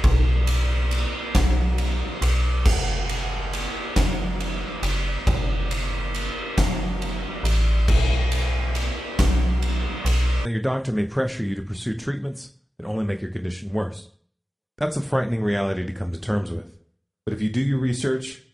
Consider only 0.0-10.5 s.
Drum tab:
CC |------|x-----|------|x-----|
RD |xxxxxx|-xxxxx|xxxxxx|-xxxxx|
SD |---o--|---o--|---o--|---o--|
BD |o--o--|o--o--|o--o--|o--o--|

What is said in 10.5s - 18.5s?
that your doctor may pressure you to pursue treatments that only make your condition worse. That's a frightening reality to come to terms with. But if you do your research